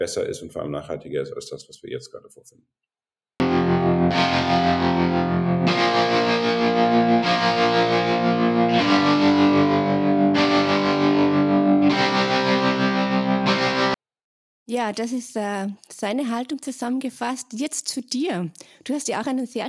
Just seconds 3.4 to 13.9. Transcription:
Already playing: F2 C3 F3
4.11 F2 C3 F3
5.67 A#2 F3 A#3
7.23 A#2 F3 A#3
8.79 G2 D3 G3
10.35 G2 D3 G3
11.90 C3 G3 C4
13.46 C3 G3 C4

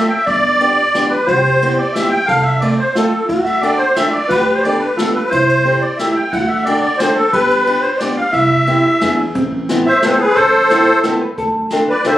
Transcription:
Already playing: A3 C4 F4 A4 E5
0.08 G5
0.16 E5
0.26 G1 D5, kick, ride
0.60 B3 D4 F4 G4, ride
0.94 B3 D4 F4 G4, snare, ride
1.10 B4
1.26 C2 G4 C5, kick, ride
1.45 ride
1.62 B3 C4 E4 G4, ride
1.78 D5
1.93 B3 C4 E4 G4 E5, snare, ride
2.09 G5
2.26 C2 A4 F5, kick, ride
2.42 E5
2.59 A3 C4 F4 D5, ride
2.64 A4
2.78 C5
2.95 A3 C4 F4 A4, snare, ride
3.29 D2 F#4, kick, ride
3.44 E5, ride
3.61 C4 D4 F#4 A4 D5, ride
3.78 C5
3.95 C4 D4 F#4 A4 E5, snare, ride
4.02 E4
4.10 D5
4.28 D2 G4 B4, kick, ride
4.55 C5
4.62 B3 D4 G4 D5, ride
4.67 A4
4.79 B4
4.96 F4 A4, snare, ride
5.00 B3 D4 G4 A4
5.14 B4
5.29 C2 E4 C5, kick, ride
5.49 ride
5.65 C4 E4 G4 A4, ride
5.81 D5
5.97 C4 G4 A4 E5, snare, ride
6.01 E4
6.14 G5
6.31 D2 F#4 F#5, kick, ride
6.48 E5
6.53 E5 F#5
6.64 C4 D4 F#4 A4 D5, ride
6.81 D5
6.98 C4 D4 C5, snare, ride
7.02 F#4 A4
7.16 A4
7.32 G1 G4 B4, kick, ride
7.51 ride
7.67 B3 D4 F4 G4, ride
7.81 C5
7.98 B3 D4 D5, snare, ride
8.02 F4 G4
8.16 F5
8.32 C2 E4 E5, kick, ride
8.67 B3 C4 E4 G4, ride
9.01 E2 B3 D4 E4 G#4, snare, ride
9.35 A1 C4, kick, closed hi-hat
9.69 B3 C4 E4 A4, snare, closed hi-hat
9.86 C5 E5
10.02 B3 C4 A4 C5, snare, closed hi-hat
10.06 E4 B4 C5
10.12 A4
10.19 G#4 B4
10.35 A1 A4 C5, kick, closed hi-hat
10.70 B3 C4 E4 A4, snare, closed hi-hat
11.03 B3 C4 E4 A4, snare, closed hi-hat
11.22 B4
11.38 D2 A4, kick, closed hi-hat
11.70 C4 D4 F4 A4, snare, closed hi-hat
11.89 B4 D5
12.04 C4 D4 F4 A4 C5 E5, snare, closed hi-hat

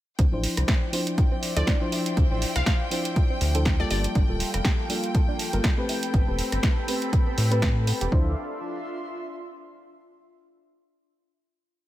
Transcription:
0.19 D2 F3 C4 G5, kick, closed hi-hat
0.29 A1 F3 D4 D5
0.33 E4 C5
0.44 open hi-hat
0.57 C2, cross-stick, closed hi-hat
0.68 E4, kick, snare, closed hi-hat
0.75 E5
0.92 F3 C4 D4 E4 C5, open hi-hat
1.07 C6, closed hi-hat
1.18 F4, kick, closed hi-hat
1.32 C4
1.43 open hi-hat
1.56 D2 F3 D4 E4 A4 C5 D5, closed hi-hat
1.67 C4, kick, snare, closed hi-hat
1.81 F3 D4 E4 C5
1.92 E4, open hi-hat
2.06 closed hi-hat
2.17 D2 C4, kick, closed hi-hat
2.30 A1 F3 D4 E4 C5
2.42 open hi-hat
2.56 C2 F5, cross-stick, closed hi-hat
2.66 E4 F5, kick, snare, closed hi-hat
2.91 F3 C4 D4 E4 C5, open hi-hat
3.05 closed hi-hat
3.16 F4, kick, closed hi-hat
3.30 C4
3.41 D2, open hi-hat
3.54 F3 D4 E4 A4 C5, closed hi-hat
3.65 C4, kick, snare, closed hi-hat
3.79 G3 A#3 F4 A4 D5
3.91 G1 G4 D5, open hi-hat
3.97 A#3
4.04 closed hi-hat
4.11 G5
4.15 G1 D4 F4 A4 G5, kick, closed hi-hat
4.28 D1 G3 A#3 F4 A4
4.40 open hi-hat
4.54 F1, cross-stick, closed hi-hat
4.65 G4, kick, snare, closed hi-hat
4.89 G3 A#3 D4 F4 A4, open hi-hat
5.04 closed hi-hat
5.15 A4, kick, closed hi-hat
5.28 D4
5.39 open hi-hat
5.53 G1 G3 A#3 F4 A4 A#4, closed hi-hat
5.64 D4, kick, snare, closed hi-hat
5.78 A3 C4 G4 B4
5.89 C4 E4 B5, open hi-hat
6.03 closed hi-hat
6.14 A1 B3, kick, closed hi-hat
6.26 E1 A3 C4 G4 A4 B4
6.39 open hi-hat
6.52 G1, cross-stick, closed hi-hat
6.63 E4, kick, snare, closed hi-hat
6.72 B5
6.87 A3 B3 C4 G4 B4, open hi-hat
7.02 closed hi-hat
7.13 G4, kick, closed hi-hat
7.27 B3
7.38 A2, open hi-hat
7.51 A3 C4 G4 B4, closed hi-hat
7.62 B3, kick, snare, closed hi-hat
7.87 B3, open hi-hat
8.01 E1 G4, closed hi-hat
8.11 D2 F3 C4 D4 E4 A4 C5 D5 E5 F5 C6, kick
8.20 F4
8.28 E5
8.35 C6

